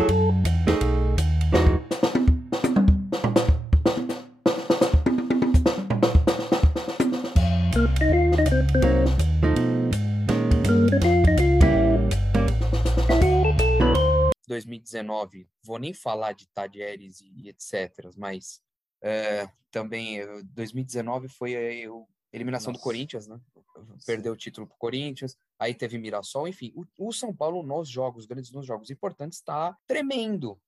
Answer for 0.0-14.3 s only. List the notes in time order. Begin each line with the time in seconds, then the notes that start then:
Already playing: A4
0.08 F#2, kick, ride
0.44 E2, kick, hi-hat pedal, ride
0.67 E2 A3 D#4 G#4, snare, ride
0.80 B1, kick, ride
1.17 D#2, kick, hi-hat pedal, ride
1.41 ride
1.53 E2 E3 G#3 D#4 F#4, snare
1.67 kick
1.91 snare, hi-hat pedal
2.03 snare
2.15 high tom
2.28 kick
2.52 snare
2.64 hi-hat pedal, high tom
2.76 mid tom
2.88 kick
3.12 snare
3.24 floor tom
3.36 snare, hi-hat pedal
3.49 kick
3.73 kick
3.86 snare
3.97 high tom
4.09 snare, hi-hat pedal
4.46 snare
4.58 snare
4.70 snare
4.81 snare, hi-hat pedal
4.94 kick
5.06 high tom
5.18 high tom
5.30 high tom
5.42 high tom
5.54 kick, hi-hat pedal
5.66 snare
5.78 mid tom
5.90 floor tom
6.03 snare
6.15 kick
6.27 snare, hi-hat pedal
6.39 snare
6.52 snare
6.63 kick
6.76 snare
6.88 snare
7.00 hi-hat pedal, high tom
7.12 snare
7.24 snare
7.35 F2, kick, crash
7.72 C2 A#3, kick, hi-hat pedal, ride
7.96 ride
8.01 D#4
8.09 D#2 F4, kick
8.32 snare
8.38 D#4
8.46 C#2, kick, hi-hat pedal, ride
8.52 C4
8.69 ride
8.75 C4
8.82 C2 F#3 A#3 D#4, kick, ride
9.05 snare
9.18 D#2, kick, hi-hat pedal, ride
9.43 F3 A3 D#4
9.55 B2, kick, ride
9.91 G#2, kick, hi-hat pedal, ride
10.28 A#2 D#3 G#3 C#4, kick, snare, ride
10.51 kick, ride
10.64 G2, kick, hi-hat pedal, ride
10.69 A#3
10.88 ride
10.92 C#4
11.01 F2 F4, kick, snare, ride
11.24 D#4, kick, ride
11.37 C#2 F4, kick, hi-hat pedal, ride
11.61 G3 A#3 C#4 E4, kick, ride
11.74 A1
12.10 G1, kick, hi-hat pedal, ride
12.34 G3 A#3 C#4, ride
12.48 A1, kick, ride
12.61 snare
12.73 snare
12.83 A#1, snare, hi-hat pedal
12.97 snare
13.09 E4, snare
13.21 D2 F#4, kick, crash
13.45 A4
13.58 B1 A4, kick, hi-hat pedal, ride
13.80 D3 F#3 B3 E4 B4
13.94 D2 C5, kick, ride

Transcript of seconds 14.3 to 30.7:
2019, vou nem falar de Tadieres e, e etc., mas é, também 2019 foi a, a eliminação Nossa. do Corinthians, né? Perdeu o título para o Corinthians aí teve Mirassol, enfim, o, o, São Paulo nos jogos grandes, nos jogos importantes, está tremendo.